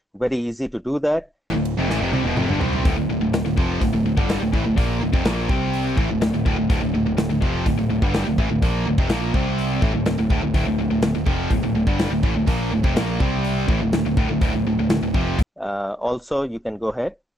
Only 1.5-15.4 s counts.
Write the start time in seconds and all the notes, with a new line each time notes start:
1.53 D1 D2 A2
1.65 ride
1.77 F1 F2 C3
1.88 A1 A2 E3, snare
2.01 F1 F2 C3
2.12 C2 C3 G3, high tom
2.24 E1 E2 B2
2.37 F1 F2 C3, mid tom
2.49 G1 G2 D3, mid tom
2.60 C2 C3 G3 C4, floor tom
2.73 floor tom
2.85 D1 D2 A2, kick, open hi-hat
2.97 D1 D2 A2
3.09 D1 D2 A2
3.20 D1 D2 A2
3.32 D1 D2 A2, snare, open hi-hat
3.45 D1 D2 A2
3.57 F1 F2 C3 F3, kick
3.81 D1 D2 A2, kick, open hi-hat
3.92 D1 D2 A2
4.04 D1 D2 A2
4.17 G1 G2 D3 G3, kick
4.29 snare, open hi-hat
4.40 D1 D2 A2
4.52 A1 A2 E3, kick
4.64 D1 D2 A2
4.76 A#1 A#2 F3 A#3, kick, open hi-hat
5.00 D1 D2 A2
5.12 F1 F2 C3, kick
5.25 A#1 A#2 F3 A#3, snare, open hi-hat
5.49 C2 C3 G3 C4, kick
5.74 open hi-hat
5.97 A1 A2 E3, kick
6.09 D1 D2 A2
6.21 D1 D2 A2, snare, open hi-hat
6.33 D1 D2 A2
6.45 D1 D2 A2, kick
6.57 D1 D2 A2
6.69 D1 D2 A2, kick, open hi-hat
6.82 D1 D2 A2
6.94 D1 D2 A2
7.06 D1 D2 A2
7.17 D1 D2 A2, snare, open hi-hat
7.29 D1 D2 A2
7.41 F1 F2 C3 F3, kick
7.66 D1 D2 A2, kick, open hi-hat
7.77 D1 D2 A2
7.90 D1 D2 A2
8.02 G1 G2 D3 G3, kick
8.14 snare, open hi-hat
8.26 D1 D2 A2
8.38 A1 A2 E3, kick
8.50 D1 D2 A2
8.62 A#1 A#2 F3 A#3, kick, open hi-hat
8.86 D1 D2 A2
8.98 F1 F2 C3, kick
9.09 A#1 A#2 F3 A#3, snare, open hi-hat
9.34 C2 C3 G3 C4, kick
9.59 open hi-hat
9.82 A1 A2 E3, kick
9.94 D1 D2 A2
10.06 D1 D2 A2, snare, open hi-hat
10.18 D1 D2 A2
10.30 D1 D2 A2, kick
10.42 D1 D2 A2
10.54 D1 D2 A2, kick, open hi-hat
10.66 D1 D2 A2
10.79 D1 D2 A2
10.90 D1 D2 A2
11.02 D1 D2 A2, snare, open hi-hat
11.15 D1 D2 A2
11.26 F1 F2 C3 F3, kick
11.50 D1 D2 A2, kick, open hi-hat
11.62 D1 D2 A2
11.74 D1 D2 A2
11.87 G1 G2 D3 G3, kick
11.99 snare, open hi-hat
12.10 D1 D2 A2
12.23 A1 A2 E3, kick
12.35 D1 D2 A2
12.47 A#1 A#2 F3 A#3, kick, open hi-hat
12.71 D1 D2 A2
12.84 F1 F2 C3, kick
12.96 A#1 A#2 F3 A#3, snare, open hi-hat
13.20 C2 C3 G3 C4, kick
13.44 open hi-hat
13.68 A1 A2 E3, kick
13.80 D1 D2 A2
13.92 D1 D2 A2, snare, open hi-hat
14.04 D1 D2 A2
14.17 D1 D2 A2, kick
14.29 D1 D2 A2
14.41 D1 D2 A2, kick, open hi-hat
14.53 D1 D2 A2
14.65 D1 D2 A2
14.77 D1 D2 A2
14.89 D1 D2 A2, snare, open hi-hat
15.01 D1 D2 A2
15.14 F1 F2 C3 F3, kick
15.38 D1 D2 A2, kick, open hi-hat